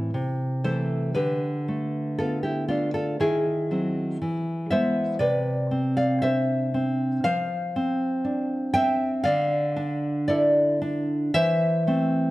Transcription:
0.00 0.11 A2 medium
0.00 0.61 E4 medium
0.14 1.14 C3 medium
0.64 1.12 E3 medium
0.64 1.12 A3 medium
0.64 1.13 A4 medium
0.64 1.14 C5 medium
1.14 3.16 D3 medium
1.14 2.15 G4 medium
1.14 2.14 B4 medium
1.68 2.69 A3 medium
2.18 2.69 B3 medium
2.18 2.43 F4 medium
2.18 2.42 A4 medium
2.43 2.68 E4 medium
2.43 2.68 G4 medium
2.68 3.21 A3 medium
2.68 2.94 D4 medium
2.68 2.94 F4 medium
2.94 3.19 F4 medium
2.94 3.20 A4 medium
3.20 4.18 D#3 medium
3.20 4.66 E4 medium
3.20 4.66 G#4 medium
3.71 4.17 F#3 medium
3.71 4.17 C4 medium
4.22 5.17 E3 medium
4.70 5.17 G#3 medium
4.70 5.16 B3 medium
4.70 5.17 C5 medium
4.70 5.18 E5 loud
5.19 7.19 C3 medium
5.19 5.92 B4 medium
5.19 5.93 D5 loud
5.71 6.73 C4 medium
5.97 6.21 D5 medium
5.97 6.22 F5 loud
6.22 7.24 D4 medium
6.22 7.20 C5 medium
6.22 7.19 E5 loud
6.74 7.24 C4 medium
7.24 9.21 F3 medium
7.24 8.70 C5 medium
7.24 8.70 F5 loud
7.76 8.74 C4 medium
8.25 9.25 D4 medium
8.74 9.25 C4 medium
8.74 9.21 E5 medium
8.74 9.22 G5 loud
9.24 11.30 D3 medium
9.24 10.24 D5 medium
9.24 10.24 F5 loud
9.76 10.80 D4 medium
10.28 11.34 E4 medium
10.28 10.78 A4 medium
10.28 10.79 D5 loud
10.82 11.34 D4 medium
11.34 12.30 E3 medium
11.34 12.30 C5 loud
11.34 12.30 E5 loud
11.87 12.30 A3 medium
11.87 12.30 C4 medium

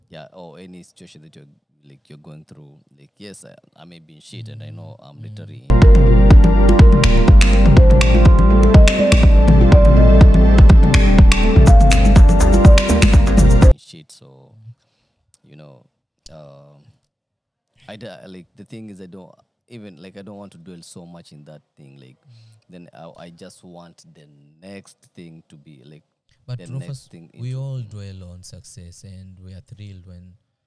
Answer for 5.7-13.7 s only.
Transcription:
5.70 11.64 G3 medium
5.70 5.81 G3 medium
5.70 7.73 F4 medium
5.70 7.73 A#4 medium
5.82 6.73 G1 loud
5.82 5.94 G3 medium
5.82 6.78 A#4 loud
5.82 kick loud
5.95 6.06 C4 medium
5.95 mid tom medium
5.95 muted conga medium
6.07 6.18 G3 medium
6.30 6.43 D4 loud
6.30 kick loud
6.30 muted conga soft
6.44 6.50 G3 loud
6.44 low conga loud
6.68 6.78 F4 loud
6.68 muted conga medium
6.79 6.87 G3 loud
6.79 7.49 A#4 loud
6.79 kick loud
6.79 high conga medium
6.79 low conga loud
6.92 mid tom medium
6.92 high conga medium
7.04 7.20 D1 loud
7.04 7.16 A#3 loud
7.04 finger snap medium
7.17 7.27 G3 medium
7.17 muted conga soft
7.28 7.71 G1 loud
7.28 7.40 G3 medium
7.28 kick loud
7.28 high conga medium
7.41 7.52 C4 medium
7.41 finger snap medium
7.53 7.64 G3 medium
7.53 muted conga medium
7.66 mid tom medium
7.77 8.68 A1 loud
7.77 11.63 C4 medium
7.77 7.89 D4 loud
7.77 11.63 A4 medium
7.77 8.77 C5 loud
7.77 kick loud
7.90 7.96 G3 loud
7.90 mid tom medium
7.90 muted conga soft
8.01 finger snap medium
8.15 8.25 F4 loud
8.15 high conga medium
8.25 8.33 G3 loud
8.25 kick loud
8.25 muted conga soft
8.39 low conga loud
8.50 8.62 A3 loud
8.63 8.73 G3 medium
8.63 muted conga medium
8.74 8.87 G3 medium
8.74 9.00 D#5 loud
8.74 kick loud
8.88 8.98 C4 medium
8.88 finger snap loud
8.99 9.11 G3 medium
8.99 9.71 D5 loud
8.99 high conga medium
9.12 9.66 A1 loud
9.12 finger snap loud
9.12 muted conga soft
9.12 high conga loud
9.23 9.35 D4 loud
9.23 kick loud
9.37 9.43 G3 loud
9.48 mid tom medium
9.48 muted conga medium
9.48 high conga loud
9.48 low conga loud
9.61 9.71 F4 loud
9.72 10.63 A1 loud
9.72 9.79 G3 loud
9.72 9.97 D5 loud
9.72 kick loud
9.85 mid tom medium
9.85 muted conga soft
9.97 10.08 A3 loud
9.97 10.90 D#5 loud
10.10 10.20 G3 medium
10.21 kick loud
10.21 muted conga soft
10.34 10.45 C4 medium
10.34 low conga loud
10.46 10.57 G3 medium
10.58 kick medium
10.58 muted conga medium
10.69 10.82 D4 loud
10.69 kick loud
10.69 high conga medium
10.69 low conga loud
10.83 10.89 G3 loud
10.83 mid tom medium
10.83 high conga medium
10.94 11.09 G1 loud
10.94 finger snap medium
11.07 11.49 D#1 medium
11.07 11.17 D4 medium
11.07 muted conga soft
11.18 11.30 D4 medium
11.18 kick loud
11.18 high conga medium
11.32 finger snap medium
11.43 11.55 A3 loud
11.43 muted conga soft
11.56 11.63 A1 loud
11.56 11.62 D4 medium
11.56 mid tom medium
11.67 12.58 G1 loud
11.67 11.79 G3 medium
11.67 13.72 G3 medium
11.67 13.72 F4 medium
11.67 13.72 A#4 loud
11.67 12.68 F5 loud
11.67 kick loud
11.67 djembe tone medium
11.67 shaker medium
11.80 11.91 C4 medium
11.80 mid tom medium
11.80 muted conga soft
11.80 shaker soft
11.91 finger snap medium
11.91 djembe tone medium
11.91 shaker medium
12.05 high conga medium
12.05 shaker soft
12.16 12.28 D4 loud
12.16 kick loud
12.16 muted conga soft
12.16 djembe tone loud
12.16 shaker medium
12.29 12.35 G3 loud
12.29 low conga medium
12.29 shaker soft
12.40 djembe tone loud
12.40 shaker medium
12.53 12.64 F4 loud
12.53 muted conga medium
12.53 shaker soft
12.65 12.72 G3 loud
12.65 13.34 D5 medium
12.65 kick loud
12.65 djembe tone medium
12.65 shaker medium
12.78 12.88 G3 medium
12.78 finger snap loud
12.78 shaker soft
12.89 13.01 A#3 loud
12.89 high conga medium
12.89 djembe tone medium
12.89 shaker loud
13.02 13.56 G1 loud
13.02 13.12 G3 medium
13.02 finger snap loud
13.02 muted conga soft
13.02 high conga loud
13.02 shaker soft
13.13 13.25 G3 medium
13.13 kick loud
13.13 djembe tone loud
13.13 shaker medium
13.26 13.38 C4 medium
13.26 djembe slap medium
13.26 shaker soft
13.37 mid tom medium
13.37 muted conga soft
13.37 high conga loud
13.37 djembe tone medium
13.37 low conga medium
13.37 shaker medium
13.50 shaker soft
13.62 13.72 G1 loud
13.62 13.72 D4 loud
13.62 13.72 C5 loud
13.62 kick loud
13.62 djembe tone medium
13.62 shaker medium

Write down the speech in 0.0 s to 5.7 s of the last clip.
yeah or any situation that you're like you're going through. Like yes i, I may be in shit and i mm. know i'm literally mm.